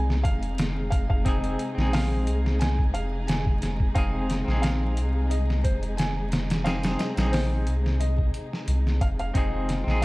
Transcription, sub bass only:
0.00 0.26 C2 medium
0.25 1.56 F1 medium
1.77 2.28 A#1 medium
2.26 2.91 C2 medium
2.94 3.92 F1 medium
3.96 4.44 F1 loud
4.47 4.98 A#1 medium
4.97 5.66 C2 medium
5.65 6.96 F1 medium
7.17 7.68 A#1 medium
7.67 8.31 C2 medium
8.67 9.03 C2 medium
9.01 9.31 F1 medium
9.35 9.83 F1 loud
9.86 10.05 A#1 medium

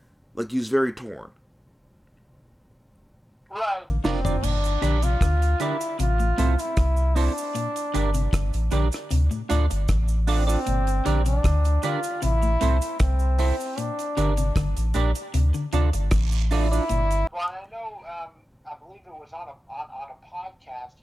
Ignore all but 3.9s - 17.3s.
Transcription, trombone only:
3.90 4.01 A#3 medium
4.05 4.46 C4 medium
4.45 5.05 D4 loud
5.03 5.62 F4 loud
5.61 5.99 E4 loud
6.00 6.61 F4 loud
6.59 7.18 E4 loud
7.17 8.72 D4 loud
10.29 11.23 C4 loud
11.27 11.86 D4 loud
11.84 12.22 F4 loud
12.23 12.97 E4 loud
13.00 13.80 C4 medium
13.79 14.56 D4 medium
16.52 17.27 E4 loud

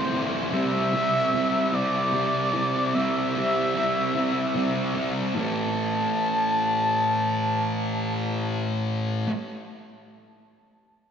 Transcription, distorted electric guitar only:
0.00 0.52 E3 medium
0.00 0.14 A3 medium
0.00 0.14 C4 medium
0.00 0.12 E4 loud
0.13 0.52 A3 medium
0.13 0.54 C4 medium
0.13 0.55 E4 medium
0.52 1.32 C3 medium
0.52 0.95 G3 loud
0.52 0.94 C4 loud
0.52 0.93 E4 loud
0.93 1.34 G3 medium
0.93 1.34 C4 medium
0.93 1.36 E4 medium
1.33 2.11 C3 medium
1.33 1.74 G3 medium
1.33 1.73 C4 medium
1.33 1.72 E4 medium
1.72 2.14 G3 medium
1.72 2.15 C4 medium
1.72 2.15 E4 medium
2.12 2.93 C3 medium
2.12 2.56 G3 medium
2.12 2.54 C4 medium
2.12 2.53 E4 loud
2.53 2.94 G3 medium
2.53 2.95 C4 medium
2.53 2.95 E4 medium
2.94 3.74 C3 medium
2.94 3.36 G3 medium
2.94 3.35 C4 loud
2.94 3.34 E4 loud
3.35 3.75 G3 medium
3.35 3.75 C4 medium
3.35 3.76 E4 medium
3.75 4.54 C3 medium
3.75 4.16 G3 medium
3.75 4.15 C4 loud
3.75 4.14 E4 medium
4.15 4.54 G3 medium
4.15 4.56 C4 medium
4.15 4.57 E4 medium
4.55 5.33 C3 medium
4.55 4.96 G3 medium
4.55 4.95 C4 medium
4.55 4.93 E4 medium
4.95 5.34 G3 medium
4.95 5.34 C4 medium
4.95 5.33 E4 medium
5.34 9.26 A2 loud
5.34 9.28 E3 loud
5.38 9.29 A3 loud

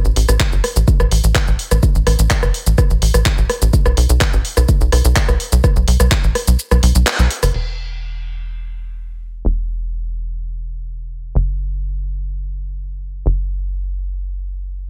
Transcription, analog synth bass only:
0.05 0.14 A1 medium
0.16 0.26 A1 medium
0.29 0.38 A1 medium
0.52 0.61 G1 medium
0.76 0.85 A1 medium
1.00 1.09 A1 medium
1.12 1.21 A1 medium
1.24 1.33 A1 medium
1.48 1.57 A1 medium
1.71 1.80 A1 medium
1.95 2.04 A1 medium
2.07 2.16 A1 medium
2.19 2.28 A1 medium
2.43 2.52 G1 medium
2.67 2.76 A1 medium
2.90 2.99 A1 medium
3.02 3.11 A1 medium
3.14 3.23 A1 medium
3.38 3.47 A1 medium
3.62 3.71 A1 medium
3.86 3.95 B1 medium
3.97 4.07 B1 medium
4.09 4.18 B1 medium
4.33 4.42 A1 medium
4.57 4.66 B1 medium
4.81 4.90 B1 medium
4.92 5.02 B1 medium
5.05 5.14 B1 medium
5.29 5.37 B1 medium
5.52 5.61 B1 medium
5.76 5.85 B1 medium
5.88 5.97 B1 medium
6.00 6.09 B1 medium
6.24 6.33 A1 medium
6.48 6.57 B1 medium
6.71 6.80 B1 medium
6.83 6.92 B1 medium
6.95 7.04 B1 medium
7.19 7.28 B1 medium
7.43 7.52 F#1 medium
7.54 9.43 E1 medium
9.45 11.33 E1 medium
11.35 13.23 F#1 medium
13.26 14.89 F#1 medium

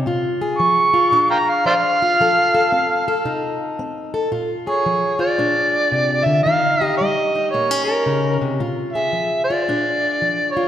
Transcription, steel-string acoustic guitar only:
0.06 0.55 A#2 medium
0.06 0.93 F4 medium
0.41 2.17 G#4 medium
0.60 1.09 F3 medium
0.94 2.02 F4 medium
1.11 1.61 A#2 medium
1.11 2.16 D4 medium
1.65 2.15 F3 medium
2.02 3.25 F4 medium
2.20 2.69 F3 medium
2.20 2.53 A4 medium
2.55 3.07 A4 medium
2.72 3.21 C4 medium
3.08 4.13 A4 medium
3.25 3.75 C3 medium
3.25 4.29 D#4 medium
3.79 4.28 C4 medium
4.14 4.30 A4 medium
4.32 4.81 A#2 medium
4.32 5.18 F4 medium
4.67 6.43 G#4 medium
4.86 5.35 F3 medium
5.19 6.43 F4 medium
5.38 5.88 A#2 medium
5.38 6.43 D4 medium
5.92 6.26 C3 medium
6.26 6.45 D3 medium
6.46 6.95 D#3 medium
6.46 7.34 D#4 medium
6.81 8.60 G4 medium
7.01 7.49 G3 medium
7.35 8.58 D#4 medium
7.54 8.03 A#2 medium
7.54 7.71 A#3 medium
7.71 8.60 C#4 soft
8.06 8.40 C#3 medium
8.41 8.59 C3 medium
8.60 9.09 A#2 medium
8.60 9.50 F4 medium
8.95 10.68 G#4 medium
9.13 9.62 F3 medium
9.50 10.55 F4 medium
9.68 10.17 A#2 medium
9.68 10.68 D4 medium
10.22 10.68 F3 medium
10.57 10.68 F4 medium

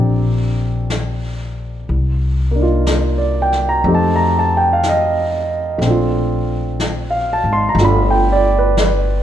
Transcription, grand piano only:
0.00 1.88 A#3 soft
0.00 1.88 C4 soft
0.00 1.89 D4 soft
0.00 1.90 F4 soft
0.00 1.90 G4 soft
0.00 1.18 A4 medium
0.00 1.91 D5 medium
0.00 1.91 G5 medium
2.51 3.84 A#3 soft
2.55 3.86 D4 soft
2.60 3.86 D#4 soft
2.60 3.89 F4 medium
3.18 3.51 D5 medium
3.42 3.63 G5 medium
3.69 3.85 A#5 medium
3.86 5.76 A3 medium
3.86 5.80 C4 medium
3.86 5.83 D#4 soft
3.86 5.83 G4 medium
3.95 4.22 A5 medium
4.16 4.49 A#5 medium
4.39 4.45 A5 medium
4.57 4.75 G5 medium
4.73 4.83 F5 medium
4.89 5.27 D#5 medium
5.78 7.76 A3 medium
5.78 7.78 C4 medium
5.86 7.79 D4 soft
5.90 7.79 F4 medium
7.11 7.43 F5 medium
7.33 7.39 A5 medium
7.53 7.70 C6 medium
7.69 7.79 A#5 medium
7.79 9.22 A3 soft
7.79 9.22 B3 soft
7.79 9.22 D4 soft
7.79 9.22 F4 medium
7.84 8.13 B5 medium
8.10 8.43 G5 medium
8.32 8.54 D5 medium
8.59 8.76 B4 medium
8.83 9.22 B4 medium

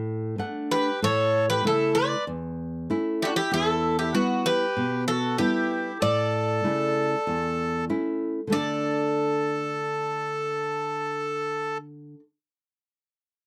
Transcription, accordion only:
0.72 1.00 G4 medium
1.03 1.46 A4 medium
1.51 1.64 G4 medium
1.66 1.94 E4 medium
1.95 2.24 B4 medium
3.22 3.33 D4 medium
3.22 3.28 E4 medium
3.36 3.51 E4 medium
3.54 3.97 E4 medium
4.00 4.14 E4 medium
4.15 4.44 B3 medium
4.46 5.05 G4 medium
5.10 5.38 F#4 medium
5.38 5.98 E4 medium
6.00 7.85 A4 loud
8.51 11.78 A4 medium

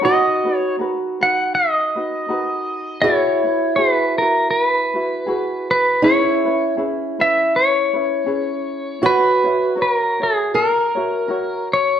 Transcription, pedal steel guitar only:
0.05 0.57 D#5 loud
0.57 0.75 C#5 loud
1.23 1.54 F#5 medium
1.55 3.09 D#5 loud
3.02 3.76 C#5 medium
3.76 3.93 C5 medium
3.93 4.18 B4 medium
4.18 4.50 A#4 medium
4.51 4.62 A#4 medium
4.62 5.70 B4 medium
5.71 6.04 B4 medium
6.04 6.75 C#5 medium
7.21 7.55 E5 medium
7.56 9.06 C#5 medium
9.06 9.82 B4 medium
9.82 9.93 B4 medium
9.93 10.24 A#4 medium
10.23 10.56 G#4 medium
10.55 11.68 A#4 medium
11.73 12.00 C#5 medium

